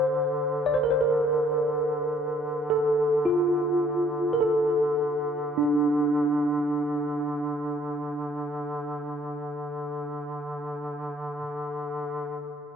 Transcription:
Already playing: duduk D3, tine electric piano C5
0.66 tine electric piano D5
0.74 tine electric piano C5
0.83 tine electric piano A#4
0.91 tine electric piano C5
1.01 tine electric piano A#4
2.70 tine electric piano A4
3.25 tine electric piano F4
4.33 tine electric piano A#4
4.41 tine electric piano A4
5.57 tine electric piano D4

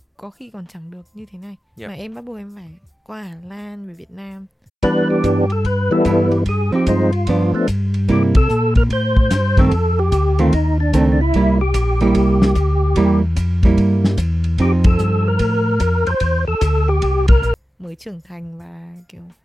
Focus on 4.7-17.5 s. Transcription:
4.83 tonewheel organ E3 G3 B3 D4 B4, kick, ride
5.10 tonewheel organ G4
5.24 tonewheel organ G2, kick, hi-hat pedal, ride
5.50 tonewheel organ A4, ride
5.65 tonewheel organ B4, kick, ride
5.91 tonewheel organ E3 G3 B3 E4 A4
6.05 tonewheel organ G2, hollow-body jazz guitar G3 B3 E4, kick, hi-hat pedal, ride
6.31 tonewheel organ G4, ride
6.46 tonewheel organ G#4, kick, ride
6.72 hollow-body jazz guitar F3 C4 D#4, tonewheel organ G4
6.86 tonewheel organ G2 F3 G#3 C4 D#4 F4, kick, hi-hat pedal, ride
7.12 ride
7.27 hollow-body jazz guitar F3 B3 D4, kick, ride
7.54 tonewheel organ F3 A3 B3 D4
7.68 tonewheel organ G2, kick, hi-hat pedal, ride
7.94 ride
8.08 tonewheel organ C3 G4, hollow-body jazz guitar G3 A#3 E4, kick, ride
8.35 tonewheel organ A4, kick, ride
8.49 tonewheel organ A#2, hi-hat pedal
8.75 tonewheel organ A#4, kick, ride
8.90 tonewheel organ A2 C5, kick, ride
9.17 kick
9.31 tonewheel organ G2, kick, snare, hi-hat pedal, ride
9.57 hollow-body jazz guitar D#3 A3 C4, tonewheel organ A4, kick, ride
9.71 tonewheel organ F2, kick, ride
9.99 tonewheel organ G4
10.12 tonewheel organ D2, kick, hi-hat pedal, ride
10.39 hollow-body jazz guitar D#3 A3 C4, tonewheel organ F4, ride
10.53 tonewheel organ D#2 D#4, kick, ride
10.80 tonewheel organ D4
10.93 tonewheel organ C#2, hollow-body jazz guitar D#3 A3 C4, kick, hi-hat pedal, ride
11.12 tonewheel organ D4
11.21 tonewheel organ E4
11.34 tonewheel organ C2, hollow-body jazz guitar G3 A#3 E4, kick, ride
11.61 tonewheel organ G4
11.74 tonewheel organ A#1, kick, hi-hat pedal, ride
12.00 hollow-body jazz guitar G3 A#3 E4, ride
12.15 tonewheel organ C2, kick, ride
12.42 snare
12.55 tonewheel organ D2, kick, hi-hat pedal, ride
12.96 tonewheel organ E2, hollow-body jazz guitar G3 A#3 E4, kick, ride
13.36 tonewheel organ F2, kick, hi-hat pedal, ride
13.63 hollow-body jazz guitar G3 A#3 E4, kick, ride
13.77 tonewheel organ G2, kick, ride
14.04 snare
14.17 tonewheel organ E2, kick, hi-hat pedal, ride
14.44 ride
14.58 tonewheel organ F2 G4, hollow-body jazz guitar F3 C4 D#4, kick, ride
14.84 tonewheel organ A4, kick, ride
14.99 tonewheel organ G2, hi-hat pedal
15.28 tonewheel organ A#4
15.39 tonewheel organ A2, kick, ride
15.80 tonewheel organ F2, kick, hi-hat pedal, ride
16.06 tonewheel organ F2 C5, ride
16.20 tonewheel organ E2, kick, ride
16.48 tonewheel organ E2 A4
16.61 tonewheel organ D2, kick, hi-hat pedal, ride
16.88 tonewheel organ G4
17.02 tonewheel organ C2, kick, ride
17.28 tonewheel organ A#4, kick, ride
17.43 tonewheel organ A#1, hi-hat pedal

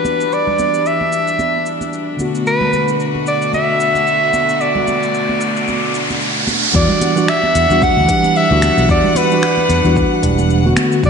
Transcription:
Already playing: string section E3 G3 D4 F#4, tine electric piano E3 G3 D4 F#4, soprano saxophone B4
0.05 high conga, shaker
0.21 shaker
0.32 soprano saxophone D5, shaker
0.47 low conga
0.59 high conga, shaker
0.74 shaker
0.86 soprano saxophone E5, shaker
1.01 high conga
1.12 shaker
1.28 shaker
1.39 high conga, shaker
1.66 shaker
1.81 high conga, shaker
1.93 shaker
2.17 string section B2 A3 F#4, tine electric piano D3 A3 B3, high conga, shaker
2.21 tine electric piano F#4
2.35 shaker
2.46 soprano saxophone B4, riser, shaker
2.61 low conga
2.73 high conga, shaker
2.88 shaker
3.00 shaker
3.15 high conga
3.27 soprano saxophone D5, shaker
3.42 shaker
3.53 soprano saxophone E5, high conga, shaker
3.80 shaker
3.95 high conga, shaker
4.07 shaker
4.34 high conga, shaker
4.49 shaker
4.61 soprano saxophone D5, shaker
4.75 low conga
4.87 high conga, shaker
5.03 shaker
5.14 shaker
5.29 high conga
5.41 shaker
5.56 shaker
5.68 high conga, shaker
5.94 shaker
6.10 high conga, shaker
6.21 shaker
6.47 high conga, shaker
6.63 shaker
6.73 fretless electric bass E2, tine electric piano E3 G3 D4 F#4, string section E3 G3 D4 F#5, soprano saxophone D5, kick, shaker
6.89 low conga
7.01 closed hi-hat, high conga, shaker
7.16 tine electric piano E3 G3 D4 F#4, shaker
7.28 soprano saxophone E5, finger snap, shaker
7.43 high conga
7.55 fretless electric bass E2, closed hi-hat, shaker
7.70 fretless electric bass E2, tine electric piano E3 G3 D4 F#4, shaker
7.82 soprano saxophone F#5, kick, high conga, shaker
7.97 fretless electric bass D2
8.08 tine electric piano E3 G3 D4 G4, kick, closed hi-hat, shaker
8.24 high conga, shaker
8.36 soprano saxophone E5, shaker
8.50 fretless electric bass D2, tine electric piano E3 G3 D4 F#4
8.62 finger snap, closed hi-hat, high conga, shaker
8.78 fretless electric bass B1, shaker
8.88 fretless electric bass E2, tine electric piano E3 G3 D4 F#4, soprano saxophone D5, kick, shaker
9.04 low conga
9.15 soprano saxophone B4, closed hi-hat, high conga, shaker
9.30 tine electric piano E3 G3 D4 F#4, shaker
9.43 finger snap, shaker
9.57 high conga
9.69 fretless electric bass E2, closed hi-hat, shaker
9.84 fretless electric bass E2, tine electric piano E3 G3 D4 F#4, shaker
9.96 kick, high conga, shaker
10.22 fretless electric bass E1, tine electric piano E3 G3 D4 G4, kick, closed hi-hat, shaker
10.38 high conga, shaker
10.50 shaker
10.64 tine electric piano D3 A3 B3 F#4
10.77 string section D3 A3 B3 F#4, finger snap, closed hi-hat, high conga, shaker
10.92 shaker
11.03 fretless electric bass B1, tine electric piano A3 B3 F#4, soprano saxophone D5, kick, shaker

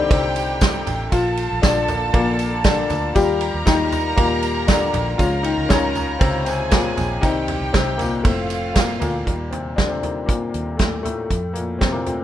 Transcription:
Already playing: upright piano D3 D#3 G3 C4 D4 D#4 G4, violin section G4 G5
0.09 fingered electric bass C2, upright piano C3 C4, kick, ride, tambourine
0.36 ride, tambourine
0.61 kick, snare, ride, tambourine
0.87 fingered electric bass A1, floor tom, ride, tambourine
1.12 fingered electric bass A#1, upright piano F3 F4, violin section A4 A5, kick, ride, tambourine
1.37 ride, tambourine
1.51 fingered electric bass A#1
1.62 fingered electric bass A#1, upright piano D3 D4, kick, snare, ride, tambourine
1.88 upright piano F3 A#3 D4, floor tom, ride, tambourine
2.13 fingered electric bass A#1, upright piano A#2 A#3, kick, ride
2.39 ride, tambourine
2.64 upright piano D3 D4, kick, snare, ride, tambourine
2.90 fingered electric bass D2, floor tom, ride, tambourine
3.15 fingered electric bass D#2, upright piano F3 G3 F4 G4, violin section A#4 A#5, kick, ride, tambourine
3.41 ride, tambourine
3.54 fingered electric bass D#2
3.66 fingered electric bass D#2, upright piano D#3 D#4, kick, snare, ride, tambourine
3.92 floor tom, ride, tambourine
4.16 fingered electric bass D#2, upright piano A#2 F3 G3 A#3 D#4, kick, ride
4.43 ride, tambourine
4.67 upright piano D3 D4, kick, snare, ride, tambourine
4.94 fingered electric bass A#1, floor tom, ride, tambourine
5.18 fingered electric bass C#2, upright piano F3 G#3 C#4 F4, violin section A#4 A#5, kick, ride, tambourine
5.43 upright piano D#3 D#4, ride
5.58 fingered electric bass C#2
5.69 fingered electric bass C#2, upright piano C#3 C#4, kick, snare, ride, tambourine
5.95 floor tom, ride, tambourine
6.19 fingered electric bass C#2, upright piano C3 C4, kick, ride, tambourine
6.45 upright piano C3 C4, violin section G#4 G#5, ride, tambourine
6.71 upright piano A#2 A#3, kick, snare, ride, tambourine
6.97 fingered electric bass A#1, floor tom, ride, tambourine
7.21 fingered electric bass C2, upright piano D#3 G3 C4 D#4, violin section G4 G5, kick, ride, tambourine
7.48 floor tom, ride
7.61 fingered electric bass C2
7.73 fingered electric bass C2, upright piano C3 C4, kick, snare, ride, tambourine
7.98 upright piano A#2 A#3, floor tom, ride, tambourine
8.23 fingered electric bass F1, upright piano A2 F3 A3 C4, violin section F4 F5, kick, ride, tambourine
8.50 ride, tambourine
8.74 upright piano A#2 A#3, kick, snare, ride, tambourine
9.00 fingered electric bass D2, upright piano A#2 A#3, floor tom, ride, tambourine
9.26 fingered electric bass D#2, upright piano D#3 G3 A#3, kick, closed hi-hat
9.50 upright piano C3 C4, closed hi-hat, floor tom
9.76 upright piano D3 D4, kick, snare, closed hi-hat
9.88 upright piano C3 C4
10.02 upright piano D#3 G3 A#3, closed hi-hat, floor tom
10.26 upright piano A#2 A#3, kick, closed hi-hat
10.54 fingered electric bass D#2, closed hi-hat
10.77 upright piano A2 A3, kick, snare, closed hi-hat
11.03 upright piano A2 A3, closed hi-hat, floor tom
11.31 fingered electric bass F2, kick, closed hi-hat
11.53 upright piano A#2 A#3, closed hi-hat
11.79 upright piano C3 C4, kick, snare, closed hi-hat
11.92 upright piano A#2 A#3
12.06 upright piano F3 A3 C4, closed hi-hat, floor tom

